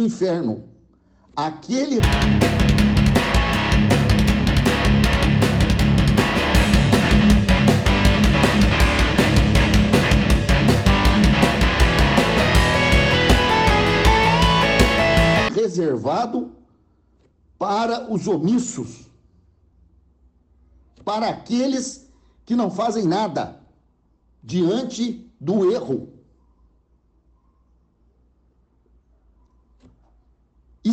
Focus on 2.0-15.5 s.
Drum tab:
CC |----------------|----------------|----------------|x-x-x-x-x-x-x-x-|
RD |b---b---b---b---|b---b---b---b---|b---b---b---b---|----------------|
SD |----o-------o---|----o-------o---|----o-------o-o-|----o-------o---|
BD |ooo---ooo-oo--o-|--o---ooo-oo--o-|ooo---ooo-oo----|o-o---o-o-o---o-|

CC |x-x-x-x-x-x-x-x-|x-x-x-x-x-x-x-x-|x-x-x-x-x-x-x---|x-x-x-x-x-x-x-x-|
RD |----------------|----------------|----------------|----------------|
SD |----o-------o---|----o-------o---|----o-------o-o-|--------o-------|
BD |o-o---o-o-o---o-|o-o---o-o-o---o-|o-o---o-o-o-----|o---o---o---o---|

CC |x-x-x-x-x-x-x-x-|
RD |----------------|
SD |--------o-------|
BD |o---o---o---o---|